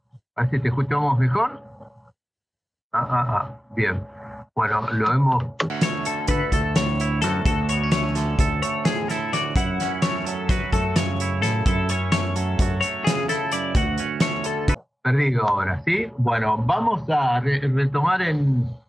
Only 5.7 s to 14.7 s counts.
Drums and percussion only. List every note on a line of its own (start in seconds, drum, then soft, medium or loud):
5.81 snare loud
5.81 closed hi-hat loud
6.05 closed hi-hat medium
6.27 kick loud
6.27 closed hi-hat loud
6.52 kick medium
6.52 closed hi-hat medium
6.76 snare loud
6.76 closed hi-hat loud
7.00 closed hi-hat medium
7.22 snare soft
7.22 closed hi-hat medium
7.46 kick loud
7.46 closed hi-hat medium
7.69 closed hi-hat medium
7.92 snare loud
7.92 closed hi-hat medium
8.15 snare soft
8.15 closed hi-hat medium
8.39 kick loud
8.39 closed hi-hat medium
8.62 closed hi-hat medium
8.85 snare loud
8.85 closed hi-hat loud
9.10 snare soft
9.10 closed hi-hat medium
9.33 snare soft
9.33 closed hi-hat medium
9.56 kick loud
9.56 closed hi-hat loud
9.80 snare soft
9.80 closed hi-hat medium
10.02 snare loud
10.02 closed hi-hat loud
10.26 closed hi-hat medium
10.49 kick loud
10.49 snare soft
10.49 closed hi-hat loud
10.73 kick medium
10.73 closed hi-hat medium
10.96 snare loud
10.96 closed hi-hat loud
11.20 closed hi-hat medium
11.43 snare soft
11.43 closed hi-hat medium
11.66 kick loud
11.66 closed hi-hat medium
11.89 closed hi-hat medium
12.12 snare loud
12.12 closed hi-hat medium
12.36 closed hi-hat medium
12.59 kick loud
12.59 closed hi-hat medium
12.82 closed hi-hat medium
13.07 snare loud
13.07 closed hi-hat loud
13.29 snare soft
13.29 closed hi-hat medium
13.52 closed hi-hat medium
13.75 kick loud
13.75 closed hi-hat medium
13.98 closed hi-hat medium
14.20 snare loud
14.20 closed hi-hat loud
14.44 closed hi-hat medium
14.68 kick loud
14.68 closed hi-hat loud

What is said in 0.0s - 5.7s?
a ver si te escuchamos mejor. Ah, ah, ah, bien. Bueno, lo hemos